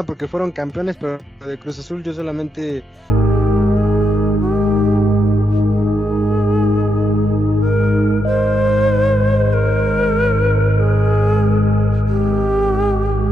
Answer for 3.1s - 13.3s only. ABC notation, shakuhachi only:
X:1
M:4/4
L:1/8
Q:1/4=47
K:Ab
V:1 name="Shakuhachi"
G A G2 A3 B | c2 B2 A2 G2 |]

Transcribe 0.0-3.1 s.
porque fueron campeones, pero de Cruz Azul yo solamente